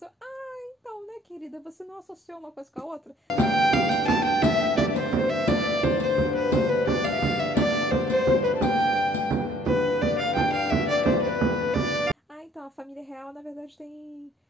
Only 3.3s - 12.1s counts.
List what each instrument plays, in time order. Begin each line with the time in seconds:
Already playing: harmonium G2 D3
3.38 recorder G5, fiddle G5, riq, frame drum
3.57 recorder G5
3.73 fiddle F5, recorder F5, frame drum
3.89 fiddle G5, recorder G5, riq
4.07 fiddle A5, frame drum
4.24 fiddle G5, riq
4.42 fiddle E5, recorder E5, riq, frame drum
4.77 fiddle D5, recorder D5, frame drum
4.94 recorder C5, fiddle C5, riq, frame drum
5.13 frame drum
5.30 fiddle E5
5.46 harmonium G2 D3, recorder D5, fiddle D5, riq, frame drum
5.83 fiddle C5, frame drum
6.00 recorder C5, fiddle C5, riq
6.18 frame drum
6.34 fiddle B4, recorder B4
6.52 recorder C5, fiddle C5, riq, frame drum
6.69 fiddle B4, recorder B4
6.87 fiddle D5, recorder D5, frame drum
7.05 fiddle F5, recorder F5, riq
7.12 recorder E5
7.19 recorder F5, frame drum
7.39 fiddle E5, riq
7.56 fiddle D5, recorder D5, riq, frame drum
7.91 fiddle C5, frame drum
8.09 fiddle C5, recorder C5, riq
8.27 recorder C5, frame drum
8.44 fiddle B4, recorder B4, riq
8.55 recorder A5
8.61 fiddle G5, recorder G5, riq, frame drum
8.79 riq
8.96 riq
9.14 riq, frame drum
9.31 riq, frame drum
9.50 frame drum
9.66 harmonium G2 D3, fiddle B4, recorder C5, frame drum
9.71 recorder B4
10.02 fiddle D5, recorder D5, frame drum
10.18 fiddle F5, recorder F5
10.35 fiddle G5, recorder A5, frame drum
10.42 recorder G5
10.52 fiddle F5
10.70 fiddle E5, recorder E5, frame drum
10.87 fiddle D5, recorder D5
11.05 fiddle C5, frame drum
11.22 fiddle B4, recorder C5
11.29 recorder B4
11.41 frame drum
11.74 fiddle D5, recorder D5, frame drum
12.07 fiddle F5